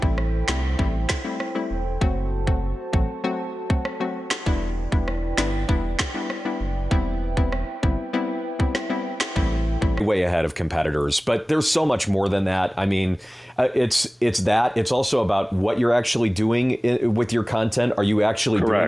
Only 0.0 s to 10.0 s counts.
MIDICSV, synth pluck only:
0, 0, Header, 1, 2, 480
1, 0, Start_track
1, 0, Key_signature, 1, "minor"
1, 0, Tempo, 612245
1, 1579, Time_signature, 4, 2, 24, 8
1, 7839, End_track
2, 0, Start_track
2, 0, Title_t, "Synth pluck"
2, 0, Program_c, 0, 84
2, 16, Note_on_c, 0, 55, 78
2, 18, Note_on_c, 0, 57, 70
2, 19, Note_on_c, 0, 60, 69
2, 21, Note_on_c, 0, 64, 85
2, 154, Note_off_c, 0, 55, 0
2, 155, Note_off_c, 0, 57, 0
2, 156, Note_off_c, 0, 60, 0
2, 156, Note_off_c, 0, 64, 0
2, 377, Note_on_c, 0, 55, 74
2, 378, Note_on_c, 0, 57, 68
2, 379, Note_on_c, 0, 60, 65
2, 381, Note_on_c, 0, 64, 84
2, 514, Note_off_c, 0, 55, 0
2, 515, Note_off_c, 0, 57, 0
2, 516, Note_off_c, 0, 60, 0
2, 517, Note_off_c, 0, 64, 0
2, 616, Note_on_c, 0, 55, 91
2, 618, Note_on_c, 0, 57, 82
2, 620, Note_on_c, 0, 60, 79
2, 621, Note_on_c, 0, 64, 95
2, 754, Note_off_c, 0, 55, 0
2, 755, Note_off_c, 0, 57, 0
2, 756, Note_off_c, 0, 60, 0
2, 757, Note_off_c, 0, 64, 0
2, 976, Note_on_c, 0, 55, 75
2, 977, Note_on_c, 0, 57, 66
2, 979, Note_on_c, 0, 60, 68
2, 980, Note_on_c, 0, 64, 83
2, 1114, Note_off_c, 0, 55, 0
2, 1115, Note_off_c, 0, 57, 0
2, 1116, Note_off_c, 0, 60, 0
2, 1116, Note_off_c, 0, 64, 0
2, 1215, Note_on_c, 0, 55, 75
2, 1216, Note_on_c, 0, 57, 68
2, 1218, Note_on_c, 0, 60, 69
2, 1219, Note_on_c, 0, 64, 88
2, 1353, Note_off_c, 0, 55, 0
2, 1354, Note_off_c, 0, 57, 0
2, 1355, Note_off_c, 0, 60, 0
2, 1356, Note_off_c, 0, 64, 0
2, 1576, Note_on_c, 0, 54, 92
2, 1578, Note_on_c, 0, 57, 88
2, 1580, Note_on_c, 0, 60, 85
2, 1581, Note_on_c, 0, 66, 100
2, 1908, Note_off_c, 0, 54, 0
2, 1910, Note_off_c, 0, 57, 0
2, 1911, Note_off_c, 0, 60, 0
2, 1911, Note_off_c, 0, 66, 0
2, 1936, Note_on_c, 0, 54, 74
2, 1937, Note_on_c, 0, 57, 69
2, 1939, Note_on_c, 0, 60, 69
2, 1941, Note_on_c, 0, 66, 83
2, 2074, Note_off_c, 0, 54, 0
2, 2075, Note_off_c, 0, 57, 0
2, 2076, Note_off_c, 0, 60, 0
2, 2076, Note_off_c, 0, 66, 0
2, 2295, Note_on_c, 0, 54, 78
2, 2297, Note_on_c, 0, 57, 66
2, 2299, Note_on_c, 0, 60, 66
2, 2300, Note_on_c, 0, 66, 82
2, 2434, Note_off_c, 0, 54, 0
2, 2435, Note_off_c, 0, 57, 0
2, 2436, Note_off_c, 0, 60, 0
2, 2436, Note_off_c, 0, 66, 0
2, 2538, Note_on_c, 0, 54, 85
2, 2539, Note_on_c, 0, 57, 83
2, 2541, Note_on_c, 0, 60, 82
2, 2542, Note_on_c, 0, 66, 101
2, 2675, Note_off_c, 0, 54, 0
2, 2676, Note_off_c, 0, 57, 0
2, 2677, Note_off_c, 0, 60, 0
2, 2677, Note_off_c, 0, 66, 0
2, 2897, Note_on_c, 0, 54, 70
2, 2899, Note_on_c, 0, 57, 68
2, 2900, Note_on_c, 0, 60, 67
2, 2901, Note_on_c, 0, 66, 83
2, 3035, Note_off_c, 0, 54, 0
2, 3035, Note_off_c, 0, 57, 0
2, 3036, Note_off_c, 0, 60, 0
2, 3037, Note_off_c, 0, 66, 0
2, 3137, Note_on_c, 0, 54, 73
2, 3138, Note_on_c, 0, 57, 72
2, 3140, Note_on_c, 0, 60, 70
2, 3141, Note_on_c, 0, 66, 87
2, 3275, Note_off_c, 0, 54, 0
2, 3275, Note_off_c, 0, 57, 0
2, 3276, Note_off_c, 0, 60, 0
2, 3277, Note_off_c, 0, 66, 0
2, 3497, Note_on_c, 0, 55, 92
2, 3499, Note_on_c, 0, 59, 85
2, 3501, Note_on_c, 0, 62, 88
2, 3503, Note_on_c, 0, 64, 107
2, 3829, Note_off_c, 0, 55, 0
2, 3830, Note_off_c, 0, 59, 0
2, 3831, Note_off_c, 0, 62, 0
2, 3832, Note_off_c, 0, 64, 0
2, 3855, Note_on_c, 0, 55, 77
2, 3857, Note_on_c, 0, 59, 67
2, 3859, Note_on_c, 0, 62, 70
2, 3860, Note_on_c, 0, 64, 84
2, 3994, Note_off_c, 0, 55, 0
2, 3995, Note_off_c, 0, 59, 0
2, 3995, Note_off_c, 0, 62, 0
2, 3996, Note_off_c, 0, 64, 0
2, 4216, Note_on_c, 0, 55, 72
2, 4216, Note_on_c, 0, 59, 66
2, 4218, Note_on_c, 0, 62, 69
2, 4220, Note_on_c, 0, 64, 80
2, 4354, Note_off_c, 0, 55, 0
2, 4354, Note_off_c, 0, 59, 0
2, 4355, Note_off_c, 0, 62, 0
2, 4356, Note_off_c, 0, 64, 0
2, 4457, Note_on_c, 0, 55, 89
2, 4458, Note_on_c, 0, 59, 83
2, 4460, Note_on_c, 0, 62, 81
2, 4461, Note_on_c, 0, 64, 104
2, 4594, Note_off_c, 0, 55, 0
2, 4595, Note_off_c, 0, 59, 0
2, 4596, Note_off_c, 0, 62, 0
2, 4597, Note_off_c, 0, 64, 0
2, 4816, Note_on_c, 0, 55, 78
2, 4818, Note_on_c, 0, 59, 69
2, 4819, Note_on_c, 0, 62, 70
2, 4821, Note_on_c, 0, 64, 80
2, 4954, Note_off_c, 0, 55, 0
2, 4955, Note_off_c, 0, 59, 0
2, 4956, Note_off_c, 0, 62, 0
2, 4956, Note_off_c, 0, 64, 0
2, 5057, Note_on_c, 0, 55, 76
2, 5058, Note_on_c, 0, 59, 70
2, 5060, Note_on_c, 0, 62, 69
2, 5061, Note_on_c, 0, 64, 84
2, 5195, Note_off_c, 0, 55, 0
2, 5195, Note_off_c, 0, 59, 0
2, 5196, Note_off_c, 0, 62, 0
2, 5197, Note_off_c, 0, 64, 0
2, 5417, Note_on_c, 0, 55, 96
2, 5419, Note_on_c, 0, 59, 86
2, 5421, Note_on_c, 0, 60, 89
2, 5422, Note_on_c, 0, 64, 102
2, 5749, Note_off_c, 0, 55, 0
2, 5750, Note_off_c, 0, 59, 0
2, 5751, Note_off_c, 0, 60, 0
2, 5752, Note_off_c, 0, 64, 0
2, 5778, Note_on_c, 0, 55, 75
2, 5779, Note_on_c, 0, 59, 70
2, 5781, Note_on_c, 0, 60, 72
2, 5783, Note_on_c, 0, 64, 89
2, 5915, Note_off_c, 0, 55, 0
2, 5916, Note_off_c, 0, 59, 0
2, 5917, Note_off_c, 0, 60, 0
2, 5918, Note_off_c, 0, 64, 0
2, 6137, Note_on_c, 0, 55, 73
2, 6138, Note_on_c, 0, 59, 70
2, 6139, Note_on_c, 0, 60, 68
2, 6141, Note_on_c, 0, 64, 85
2, 6275, Note_off_c, 0, 55, 0
2, 6275, Note_off_c, 0, 59, 0
2, 6276, Note_off_c, 0, 60, 0
2, 6277, Note_off_c, 0, 64, 0
2, 6376, Note_on_c, 0, 55, 92
2, 6376, Note_on_c, 0, 59, 87
2, 6379, Note_on_c, 0, 60, 87
2, 6380, Note_on_c, 0, 64, 98
2, 6514, Note_off_c, 0, 55, 0
2, 6514, Note_off_c, 0, 59, 0
2, 6516, Note_off_c, 0, 60, 0
2, 6516, Note_off_c, 0, 64, 0
2, 6736, Note_on_c, 0, 55, 76
2, 6737, Note_on_c, 0, 59, 72
2, 6740, Note_on_c, 0, 60, 69
2, 6741, Note_on_c, 0, 64, 84
2, 6874, Note_off_c, 0, 55, 0
2, 6875, Note_off_c, 0, 59, 0
2, 6876, Note_off_c, 0, 60, 0
2, 6876, Note_off_c, 0, 64, 0
2, 6974, Note_on_c, 0, 55, 77
2, 6975, Note_on_c, 0, 59, 70
2, 6977, Note_on_c, 0, 60, 71
2, 6979, Note_on_c, 0, 64, 86
2, 7113, Note_off_c, 0, 55, 0
2, 7114, Note_off_c, 0, 59, 0
2, 7115, Note_off_c, 0, 60, 0
2, 7115, Note_off_c, 0, 64, 0
2, 7335, Note_on_c, 0, 55, 94
2, 7336, Note_on_c, 0, 57, 87
2, 7338, Note_on_c, 0, 60, 85
2, 7339, Note_on_c, 0, 64, 103
2, 7668, Note_off_c, 0, 55, 0
2, 7668, Note_off_c, 0, 57, 0
2, 7669, Note_off_c, 0, 60, 0
2, 7670, Note_off_c, 0, 64, 0
2, 7693, Note_on_c, 0, 55, 78
2, 7696, Note_on_c, 0, 57, 69
2, 7697, Note_on_c, 0, 60, 69
2, 7698, Note_on_c, 0, 64, 87
2, 7833, Note_off_c, 0, 55, 0
2, 7834, Note_off_c, 0, 57, 0
2, 7834, Note_off_c, 0, 60, 0
2, 7835, Note_off_c, 0, 64, 0
2, 7839, End_track
0, 0, End_of_file